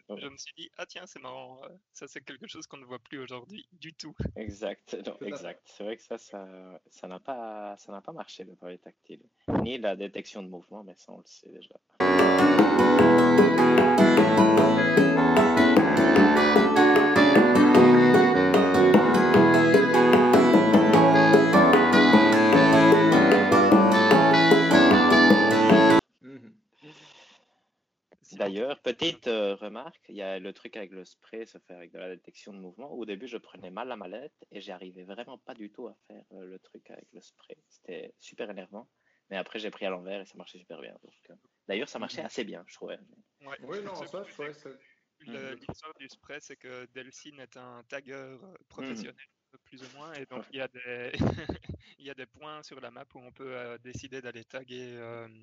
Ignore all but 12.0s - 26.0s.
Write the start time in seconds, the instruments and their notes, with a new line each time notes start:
Already playing: baritone saxophone F#2, nylon-string guitar D3 B3 D4 F#4, cuban tres F#4
12.00 muted trumpet E4
12.19 cuban tres D5, muted nylon-string guitar stroke, high bongo
12.38 nylon-string guitar D3 B3 D4 F#4, cuban tres F#4, muted trumpet F#4
12.57 baritone saxophone E2, nylon-string guitar D3 B3 D4 F#4, high bongo, low bongo
12.78 nylon-string guitar D3 B3 D4 F#4, muted trumpet F#4, cuban tres B4
12.98 nylon-string guitar B2 E3 G#3 B3 E4, muted trumpet E4, high bongo
13.18 cuban tres E5, high bongo
13.38 nylon-string guitar E3 G#3 B3 E4, cuban tres B4, high bongo
13.57 baritone saxophone B2, muted trumpet C#4, cuban tres G#4
13.78 muted nylon-string guitar stroke, high bongo
13.97 baritone saxophone B2, nylon-string guitar E3 G#3 B3 E4, muted trumpet D4, cuban tres E4, high bongo
14.17 baritone saxophone A2, nylon-string guitar E3 G#3 B3 E4, muted trumpet E4, high bongo, low bongo
14.37 nylon-string guitar E3 G#3 B3 E4, cuban tres B4, high bongo
14.57 nylon-string guitar E3 B3 C#4 E4, cuban tres E4, high bongo
14.77 muted trumpet G#4
14.97 nylon-string guitar E3 B3 C#4 E4, cuban tres A4, high bongo
15.16 baritone saxophone E2, muted trumpet A4
15.37 cuban tres E5, muted nylon-string guitar stroke, high bongo
15.56 nylon-string guitar B3 C#4 E4, cuban tres A4, muted trumpet B4
15.76 baritone saxophone D2, nylon-string guitar E3 B3 E4, muted trumpet G#4, high bongo, low bongo
15.96 nylon-string guitar B3 C#4 E4, muted trumpet A4, cuban tres A4
16.16 nylon-string guitar D3 A3 D4 F#4, high bongo
16.36 muted trumpet B4, cuban tres D5, high bongo
16.56 nylon-string guitar D3 A3 D4 F#4, cuban tres A4, muted trumpet B4, high bongo
16.76 baritone saxophone D3, cuban tres F#4, muted trumpet C#5
16.96 muted nylon-string guitar stroke, high bongo
17.15 baritone saxophone C#3, nylon-string guitar A3 D4 F#4, cuban tres D4, muted trumpet D5, high bongo
17.35 baritone saxophone B2, nylon-string guitar D3 A3 D4 F#4, muted trumpet D4, high bongo, low bongo
17.55 nylon-string guitar A3 D4 F#4, muted trumpet D#4, cuban tres A4, high bongo
17.64 muted trumpet C#4
17.69 muted trumpet D#4
17.75 nylon-string guitar B2 D#3 A3 B3 F#4, cuban tres D#4, high bongo
17.95 muted trumpet F#4
18.14 nylon-string guitar D#3 A3 B3 F#4, cuban tres F#4, high bongo
18.34 baritone saxophone F#2, muted trumpet F#4
18.54 muted trumpet F#4, cuban tres D#5, muted nylon-string guitar stroke, high bongo
18.73 nylon-string guitar D#3 A3 B3 F#4, cuban tres F#4
18.93 baritone saxophone E2, nylon-string guitar D#3 A3 B3 F#4, high bongo, low bongo
19.13 nylon-string guitar D#3 A3 B3 F#4, muted trumpet G#4, cuban tres B4
19.34 nylon-string guitar B2 E3 G#3 B3 E4, high bongo
19.54 cuban tres E5, high bongo
19.73 nylon-string guitar E3 G#3 B3 E4, cuban tres B4, high bongo
19.93 baritone saxophone B2, cuban tres G#4
20.13 muted nylon-string guitar stroke, high bongo
20.33 nylon-string guitar E3 G#3 B3 E4, cuban tres E4, high bongo
20.53 baritone saxophone A2, nylon-string guitar E3 G#3 B3 E4, low bongo
20.73 nylon-string guitar E3 G#3 B3 E4, muted trumpet E4, cuban tres A4, low bongo
20.93 nylon-string guitar E3 A3 C#4 E4, cuban tres C#4, high bongo
21.13 muted trumpet G#4, high bongo
21.33 cuban tres E4, high bongo
21.52 baritone saxophone E2, nylon-string guitar A3 C#4 E4, cuban tres D4, muted trumpet A4, high bongo
21.73 muted trumpet B4, muted nylon-string guitar stroke, high bongo
21.92 nylon-string guitar D3 G#3 B3 E4, cuban tres G#4, muted trumpet B4, high bongo
22.12 baritone saxophone A2, nylon-string guitar D3 G#3 B3 E4, high bongo, low bongo
22.32 muted trumpet G#4, cuban tres A4
22.52 nylon-string guitar E3 A3 C#4 E4, muted trumpet A4, high bongo
22.72 cuban tres E4, muted trumpet G#4, high bongo
22.92 muted trumpet F#4, high bongo
23.11 baritone saxophone G2, nylon-string guitar A3 C#4 E4, cuban tres B3, muted trumpet F4, high bongo
23.31 muted nylon-string guitar stroke, high bongo
23.51 baritone saxophone G2, nylon-string guitar B3 F4, cuban tres D4, high bongo
23.70 baritone saxophone A2, nylon-string guitar G3 B3 F4, high bongo, low bongo
23.92 cuban tres A4, muted trumpet A4
24.11 nylon-string guitar E3 A3 C#4 E4, cuban tres C#4, high bongo
24.31 muted trumpet B4, high bongo
24.51 cuban tres E4, high bongo
24.70 baritone saxophone E2, nylon-string guitar A3 C#4 E4, cuban tres D4, muted trumpet C#5, high bongo
24.90 muted trumpet D5, muted nylon-string guitar stroke, high bongo
25.10 nylon-string guitar D3 G#3 B3 E4, cuban tres G#4, muted trumpet D5, high bongo
25.30 baritone saxophone A2, nylon-string guitar D3 G#3 B3 E4, high bongo, low bongo
25.51 cuban tres A4, muted trumpet B4
25.69 nylon-string guitar E3 A3 C#4 E4, muted trumpet C#5, high bongo
25.90 cuban tres E4, muted trumpet B4, high bongo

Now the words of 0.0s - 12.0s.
Je, me suis dit, ah tiens, c'est marrant, euh, ça c'est quelque chose qu'on ne voit plus aujourd'hui du tout. Exact, exact. C'est vrai que ça, ça n'a pas, ça n'a pas marché le pavé tactile. Ni la détection de mouvement, mais ça on le sait déjà.